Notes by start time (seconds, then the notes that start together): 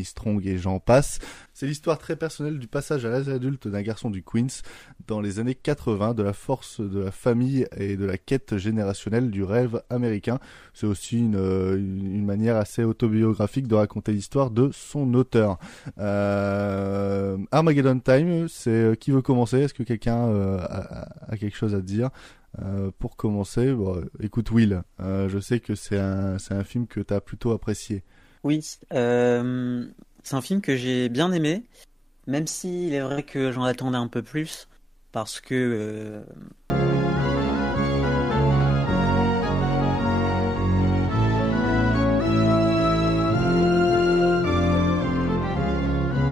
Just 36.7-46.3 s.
Already playing: C#2 C#3 F3 F4 G#4 C#5 F5
36.91 C#4 F4 F5 G#5
37.17 C#2 B3 G#4 B4 C#5 F5 B5
37.37 A3 A4 A5
37.47 F4 G#4 F5 G#5
37.56 B3 B4 B5
37.74 C#2 G#3 C#4 G#4 C#5 F5 C#6
38.03 B3 C#4 F4 B4 F5 G#5 B5
38.30 C#2 A3 G#4 A4 C#5 F5 A5
38.49 F#3 F#4 F#5
38.59 F4 G#4 F5 G#5
38.68 G#3 G#4 G#5
38.86 F#1 F#2 A#3 A#4 C#5 A#5
39.15 C#4 A#4 F#5
39.42 F#1 F#2 G#3 A#3 G#4 C#5 G#5 A#5
39.61 F#3 F#4 F#5
39.71 C#4 A#4 F#5
39.80 G#3 G#4 G#5
39.98 F#1 F#2 C#3 A#3 A#4 C#5 A#5
40.26 C#4 A#4 F#5
40.54 F#1 F#2 A#3 C#5 A#5
40.81 C#4 A#4 F#5
41.09 A1 A2 A3 E4 A4 E5 A5
41.36 A3 C#4 E4 C#5
41.51 B3 B4 B5
41.65 A1 A2 E4 A4 C#5 E5
41.93 C#4 E4 A4 C#5 C#6
42.21 A1 A2 E3 E4 A4 E5 E6
42.49 A3 C#4 E4 C#5
42.76 A1 A2 E4 A4 C#5 E5
43.04 C#4 E4 A4 C#5
43.33 F1 F2 F3 C4 F4 A4 F5 F6
43.60 A3 F4 C5
43.89 F1 F2 C4 A4 C5 F5
44.16 F4 A4 C5
44.44 F1 F2 C4 D4 F4 A4 D5 F5 D6
44.73 A3 F4 C5
45.01 F1 F2 C4 A4 C5 F5 C6
45.28 A3 F4 A4 C5 A5
45.42 G3 G4 G5
45.55 C#2 C#3 F3 C#4 F4 G#4 F5
45.85 C#4 F4 C#5
46.11 C#2 B3 C#4 G#4 B4 C#5 B5
46.15 F5